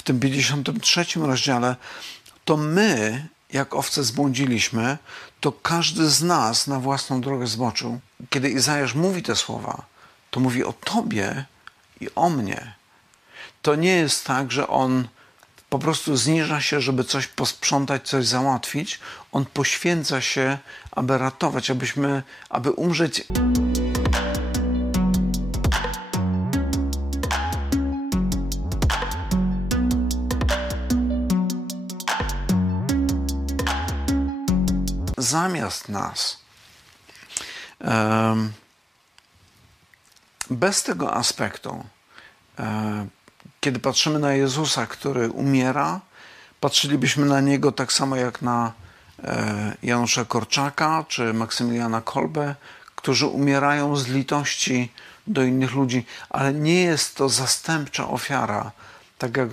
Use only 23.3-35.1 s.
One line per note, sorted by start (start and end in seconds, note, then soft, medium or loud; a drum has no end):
23.35 23.54 B1 loud
23.35 24.93 F#3 medium
23.35 24.53 B3 loud
23.35 24.93 D4 medium
23.35 24.93 B4 medium
23.35 closed hi-hat medium
23.55 23.93 B1 loud
23.55 closed hi-hat medium
23.75 closed hi-hat medium
23.95 24.33 B1 loud
23.95 cross-stick medium
23.95 closed hi-hat medium
24.05 kick medium
24.05 cross-stick medium
24.15 24.94 D5 loud
24.15 clap loud
24.15 closed hi-hat medium
24.35 24.54 B1 loud
24.35 closed hi-hat medium
24.54 24.93 B1 loud
24.54 24.94 B3 medium
24.54 closed hi-hat medium
24.94 25.13 F#1 loud
24.94 26.12 F#3 loud
24.94 closed hi-hat medium
25.14 25.52 F#1 loud
25.14 closed hi-hat medium
25.34 closed hi-hat medium
25.54 25.92 F#1 loud
25.54 closed hi-hat soft
25.64 kick medium
25.64 closed hi-hat medium
25.74 26.53 A5 loud
25.74 clap loud
25.74 closed hi-hat medium
25.84 cross-stick loud
25.94 closed hi-hat medium
26.13 26.45 F#2 loud
26.13 26.53 F#3 medium
26.13 closed hi-hat medium
26.44 26.53 C#3 loud
26.53 26.72 C#2 loud
26.53 27.71 C#4 medium
26.53 closed hi-hat medium
26.73 27.21 C#2 loud
26.73 closed hi-hat medium
26.93 closed hi-hat medium
27.13 closed hi-hat soft
27.23 27.45 C#2 loud
27.23 cross-stick medium
27.23 closed hi-hat medium
27.33 28.12 G#5 loud
27.33 clap loud
27.33 closed hi-hat medium
27.43 27.52 F2 loud
27.52 27.72 C#2 loud
27.52 closed hi-hat medium
27.72 27.91 C#2 loud
27.72 28.12 C#4 medium
27.72 closed hi-hat medium
28.12 28.31 F#1 loud
28.12 29.30 F#3 medium
28.12 closed hi-hat medium
28.32 28.64 F#1 loud
28.32 closed hi-hat medium
28.52 closed hi-hat medium
28.62 28.71 F#2 loud
28.72 29.13 F#1 loud
28.72 closed hi-hat soft
28.82 kick medium
28.82 closed hi-hat medium
28.91 29.71 A5 loud
28.91 clap loud
28.91 closed hi-hat medium
29.02 cross-stick loud
29.11 29.23 F#2 loud
29.11 closed hi-hat medium
29.22 29.31 F#1 loud
29.31 29.69 F#1 loud
29.31 29.71 F#3 medium
29.31 closed hi-hat medium
29.71 29.90 B1 loud
29.71 30.89 B3 loud
29.71 closed hi-hat medium
29.91 30.29 B1 loud
29.91 closed hi-hat medium
30.11 closed hi-hat medium
30.31 30.69 B1 loud
30.31 cross-stick medium
30.31 closed hi-hat medium
30.41 kick medium
30.41 cross-stick medium
30.50 31.30 D5 loud
30.50 clap loud
30.50 closed hi-hat medium
30.70 30.89 B1 loud
30.70 closed hi-hat medium
30.90 31.28 B1 loud
30.90 31.30 B3 medium
30.90 closed hi-hat medium
31.30 32.48 F#3 loud
31.30 closed hi-hat medium
31.50 closed hi-hat medium
31.70 closed hi-hat medium
31.90 closed hi-hat soft
32.00 closed hi-hat medium
32.09 32.89 A5 loud
32.09 clap loud
32.09 closed hi-hat medium
32.20 32.48 F#1 loud
32.20 cross-stick medium
32.29 closed hi-hat medium
32.49 32.81 F#2 loud
32.49 32.89 F#3 medium
32.49 closed hi-hat medium
32.80 32.88 C#3 loud
32.89 33.08 C#2 loud
32.89 34.07 C#4 loud
32.89 closed hi-hat medium
33.09 33.57 C#2 loud
33.09 closed hi-hat medium
33.29 closed hi-hat medium
33.49 closed hi-hat soft
33.59 33.80 C#2 loud
33.59 cross-stick medium
33.59 closed hi-hat medium
33.68 34.48 G#5 loud
33.68 clap loud
33.68 closed hi-hat medium
33.79 33.88 F2 loud
33.88 34.07 C#2 loud
33.88 closed hi-hat medium
34.08 34.27 C#2 loud
34.08 34.48 C#4 medium
34.08 closed hi-hat medium
34.48 34.67 F#1 loud
34.48 35.14 F#3 medium
34.48 closed hi-hat medium
34.68 35.00 F#1 loud
34.68 closed hi-hat medium
34.88 closed hi-hat medium
34.98 35.07 F#2 loud
35.07 35.14 F#1 loud
35.07 closed hi-hat soft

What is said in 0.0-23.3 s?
tym 53 rozdziale, to my, jak owce zbłądziliśmy, to każdy z nas na własną drogę zboczył. Kiedy Izajasz mówi te słowa, to mówi o Tobie i o mnie to nie jest tak, że on po prostu zniża się, żeby coś posprzątać, coś załatwić. On poświęca się, aby ratować, abyśmy, aby umrzeć